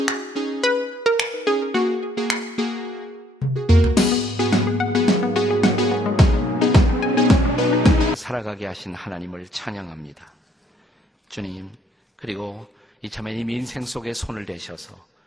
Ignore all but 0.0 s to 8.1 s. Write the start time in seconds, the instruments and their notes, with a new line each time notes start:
Already playing: synth keys C#4 D#4 G#4, synth pluck G#4
0.08 finger snap
0.35 synth keys C#4 D#4 G#4
0.63 synth pluck B4
1.06 synth pluck A#4
1.20 finger snap
1.33 synth keys D#4 B4
1.47 synth keys C#4 D#4 G#4, synth pluck G#4
1.74 synth keys A#3 F#4 G#4, synth pluck F#4
2.17 synth keys A#3 F#4 G#4
2.30 finger snap
2.58 synth keys A#3 F#4 G#4
3.42 high tom
3.56 synth keys F#4 G#4
3.69 synth keys A#3 F#4 A#4, mid tom
3.84 floor tom
3.97 analog synth pad G#2 F#3 A#3 B3 G#4, synth arpeggio sound G#3, synth keys B3 F#4 G#4, snare, crash, riser
4.12 synth arpeggio sound B3
4.39 synth keys B3 F#4 G#4, synth arpeggio sound G#4
4.52 synth arpeggio sound F#5, snare
4.67 synth arpeggio sound G#4
4.80 synth arpeggio sound F#5
4.95 synth keys B3 F#4 G#4, synth arpeggio sound F#5
5.08 snare
5.23 synth arpeggio sound B3
5.35 synth keys B3 F#4 G#4, synth arpeggio sound F#4
5.51 synth arpeggio sound G#4
5.63 synth arpeggio sound F#5, snare
5.78 synth keys B3 F#4 G#4, synth arpeggio sound G#4
5.91 synth arpeggio sound B3
6.06 synth arpeggio sound G#3
6.19 synth arpeggio sound B2, analog synth pad B2 C#4 D#4, synth keys B3 D#4 G#4, kick, snare
6.34 synth arpeggio sound G#3
6.61 synth keys B3 D#4 G#4, synth arpeggio sound D#4
6.74 synth arpeggio sound G#5, kick, snare
6.89 synth arpeggio sound D#4
7.02 synth arpeggio sound G#5
7.17 synth keys B3 D#4 G#4, synth arpeggio sound G#5
7.30 kick, snare
7.45 synth arpeggio sound G#3
7.58 synth keys B3 D#4 B4, synth arpeggio sound B3
7.73 synth arpeggio sound D#4
7.86 synth arpeggio sound G#5, kick, snare
8.00 synth keys B3 D#4 G#4, synth arpeggio sound D#4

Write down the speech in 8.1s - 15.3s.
살아가게 하신 하나님을 찬양합니다. 주님, 그리고 이참에님 인생 속에 손을 대셔서